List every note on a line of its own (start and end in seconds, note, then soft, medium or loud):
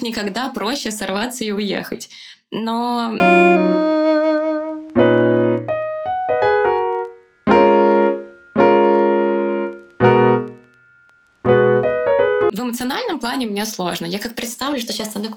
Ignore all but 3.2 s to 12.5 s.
3.20 3.70 F#3 medium
3.20 3.71 C#4 medium
3.20 3.72 D#4 medium
3.20 3.58 F4 loud
3.20 3.72 F4 medium
3.57 4.99 D#4 loud
4.95 5.51 A#2 medium
4.95 5.52 C#4 medium
4.95 5.52 D#4 medium
4.95 5.53 B4 medium
5.68 6.03 D#5 medium
6.06 6.39 F#5 medium
6.29 6.41 B4 medium
6.29 6.41 D#5 medium
6.42 6.64 G#4 medium
6.42 6.64 B4 medium
6.42 6.75 G#5 medium
6.64 6.99 F#4 medium
6.64 6.99 A#4 medium
7.47 8.03 G#3 medium
7.47 7.58 C4 medium
7.47 8.05 F4 medium
7.51 8.07 C#4 medium
7.51 8.05 A#4 loud
8.56 9.60 G#3 medium
8.56 9.61 C#4 medium
8.56 9.62 F4 medium
8.60 9.62 A#4 medium
10.00 10.30 B2 medium
10.00 10.31 G#3 medium
10.00 10.31 B3 medium
10.00 10.32 F#4 medium
10.04 10.32 A#4 medium
11.45 11.74 B2 medium
11.45 11.75 G#3 medium
11.45 11.76 B3 medium
11.45 11.76 F#4 medium
11.49 11.76 B4 medium
11.83 12.06 B4 soft
11.83 12.05 D#5 medium
12.06 12.19 A#4 medium
12.06 12.19 C#5 medium
12.19 12.39 G#4 medium
12.19 12.41 B4 medium
12.41 12.50 F4 medium
12.41 12.50 G#4 medium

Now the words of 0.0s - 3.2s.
никогда проще сорваться и уехать. Но